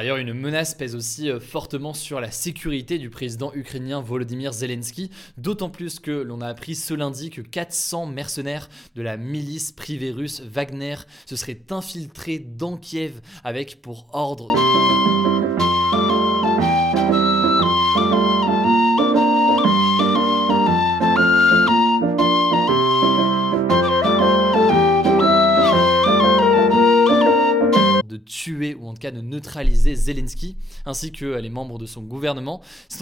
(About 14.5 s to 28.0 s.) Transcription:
14.54 upright piano C3, tin whistle C6
14.74 upright piano G3 C4 E4
14.89 upright piano G3 C4 E4
15.06 upright piano G2
15.24 upright piano G3 C4 E4
15.42 upright piano G3 C4 E4
15.57 upright piano F2, tin whistle C6
15.92 upright piano G3 A3 F4, tin whistle D6
16.09 upright piano G3 A3 F4, tin whistle C6
16.43 upright piano G3 A3 F4, tin whistle A5
16.58 upright piano E2, tin whistle G5
16.93 upright piano G3 C4 E4, tin whistle G5
17.08 upright piano G3 C4 E4, tin whistle E6
17.43 upright piano G3 C4 E4
17.59 upright piano F2, tin whistle C6
17.95 upright piano G3 A3 F4, tin whistle D6
18.11 upright piano G3 A3 F4, tin whistle C6
18.42 upright piano A3, tin whistle A#5
18.47 upright piano G3 F4, tin whistle A5
18.64 upright piano A#2, tin whistle A#5
18.98 upright piano A#3 C4 D4, tin whistle D6
19.14 upright piano A#3 C4 D4, tin whistle A#5
19.48 upright piano A#3 C4 D4
19.58 tin whistle D6
19.64 upright piano G2, tin whistle C6
19.99 upright piano G3 A#3 D4, tin whistle D6
20.15 upright piano G3 A#3 D4, tin whistle C6
20.49 upright piano G3 A#3 D4, tin whistle A#5
20.66 upright piano F2, tin whistle A5
21.00 upright piano F3 A3 C4, tin whistle A5
21.16 upright piano F3 A3 C4, tin whistle F6
21.51 upright piano F3 A3 C4
21.67 upright piano A#2, tin whistle A#5
22.01 upright piano F3 A#3 D4
22.18 upright piano F3 A#3 D4, tin whistle C6
22.51 upright piano F3 A#3 D4, tin whistle A#5
22.68 upright piano C3, tin whistle C6
23.02 upright piano G3 C4 E4
23.17 upright piano G3 C4 E4
23.52 upright piano G3 C4 E4
23.69 upright piano F2, flute C5, tin whistle C6
23.83 tin whistle D6
23.89 flute C5, tin whistle C6
24.02 upright piano G3 A3 F4, flute E5, tin whistle D6
24.06 flute D5
24.19 upright piano G3 A3 F4, flute C5, tin whistle C6
24.54 upright piano G3 A3 F4, flute A4, tin whistle A5
24.69 upright piano E2, flute G4, tin whistle G5
25.04 upright piano G3 C4 E4, flute A4, tin whistle G5
25.08 flute G4
25.20 upright piano G3 C4 E4, tin whistle E6
25.24 flute E5
25.57 upright piano G3 C4 E4
25.70 upright piano F2, flute C5, tin whistle C6
26.04 upright piano G3 A3 F4, tin whistle D6
26.09 flute D5
26.20 upright piano G3 A3 F4, tin whistle C6
26.24 flute C5
26.39 flute A#4, tin whistle A#5
26.53 upright piano G3 A3, tin whistle A5
26.58 upright piano F4
26.70 upright piano A#2, tin whistle A#5
26.74 flute A#4
27.06 upright piano A#3 C4 D4, flute D5, tin whistle D6
27.21 tin whistle A#5
27.25 upright piano A#3 C4 D4, flute A#4
27.61 upright piano A#3 C4 D4
27.73 upright piano G2, flute C5, tin whistle C6
27.93 flute C5

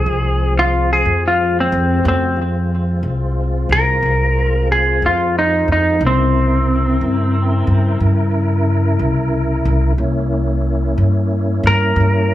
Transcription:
Already playing: tonewheel organ F3 G#3 C4, electric slide guitar G#4
0.06 upright bass C2
0.59 electric slide guitar F4
0.93 electric slide guitar G#4
1.05 upright bass F2
1.28 electric slide guitar F4
1.60 electric slide guitar C4
1.72 upright bass F2
2.04 upright bass F2, tonewheel organ C#3 A3 F#4
2.08 electric slide guitar C4
2.37 tonewheel organ G#3 C4 F4
3.03 upright bass C2
3.69 upright bass C2, electric slide guitar A#4
4.03 upright bass C2
4.72 electric slide guitar G#4
5.02 upright bass F2, electric slide guitar F4
5.39 electric slide guitar D#4
5.68 upright bass F2
5.72 electric slide guitar D#4
5.99 upright bass C2, tonewheel organ C#3 E4 A#4
6.07 electric slide guitar C4
7.01 upright bass G2
7.67 upright bass G2
8.00 upright bass G2
8.99 upright bass C2
9.65 upright bass C2
9.98 upright bass C2, tonewheel organ A#3 C#4 E4
10.98 upright bass G2
11.63 upright bass G2, electric slide guitar A#4
11.96 upright bass G2

